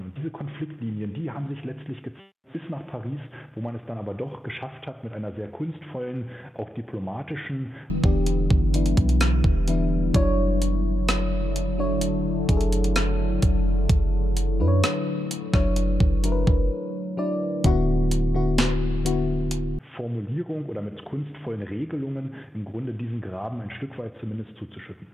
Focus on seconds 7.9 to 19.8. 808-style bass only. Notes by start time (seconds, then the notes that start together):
8.04 E1
8.51 G1
8.98 B1
9.44 E1
10.15 F#1
12.49 F#1
13.43 F#1
13.90 F#1
14.60 F#2
15.54 F#1
16.01 F#1
16.47 F#1
17.65 D1